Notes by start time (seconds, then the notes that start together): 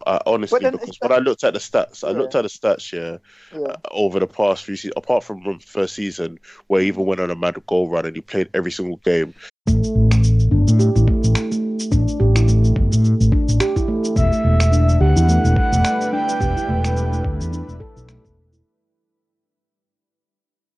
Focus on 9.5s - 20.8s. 9.67 A1 A3, kick, cabasa
9.84 cabasa
9.95 A1
10.11 A3, finger snap, cabasa
10.24 cabasa
10.40 cabasa
10.51 G1 D4
10.68 A2, cabasa
10.79 G4, cabasa
10.96 A1 E4, cabasa
11.07 A3, kick
11.24 A1, cabasa
11.35 finger snap, cabasa
11.52 A3, cabasa
11.80 cabasa
11.92 A1 D4, kick, cabasa
12.08 cabasa
12.20 A1 G4
12.36 E4, finger snap, cabasa
12.48 A3, cabasa
12.64 cabasa
12.76 G1, kick
12.92 A2 A3, cabasa
13.04 cabasa
13.20 A1, cabasa
13.32 D4, kick
13.48 A1, cabasa
13.60 G4, finger snap, cabasa
13.76 E4, kick, cabasa
13.88 A3
14.04 cabasa
14.16 E1 G3 D4 E4 B4 E5, kick, cabasa
14.32 A3, cabasa
14.44 E1
14.60 finger snap, cabasa
14.72 D4, cabasa
14.89 cabasa
15.00 D2 G4 F#5
15.16 E2 E4, cabasa
15.28 A3, cabasa
15.44 E1, cabasa
15.56 F#5, kick
15.72 E1 A3, cabasa
15.84 finger snap, cabasa
16.01 cabasa
16.13 D4 G5
16.29 cabasa
16.40 E1 G4, kick, cabasa
16.57 E4, cabasa
16.68 E1 A3
16.84 finger snap, cabasa
16.97 cabasa
17.12 A3, cabasa
17.24 D2, kick
17.40 E2, cabasa
17.53 D4, cabasa
17.68 E1, cabasa
17.80 A4, kick
17.96 B1 E4, cabasa
18.08 A3, finger snap, cabasa
18.25 E1, kick, cabasa
18.53 E4, cabasa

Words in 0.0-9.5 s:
I, honestly, then because when I looked at the stats, I looked at the stats, yeah, Yeah. uh, over the past few seasons, apart from the first season, where he even went on a mad goal run and he played every single game.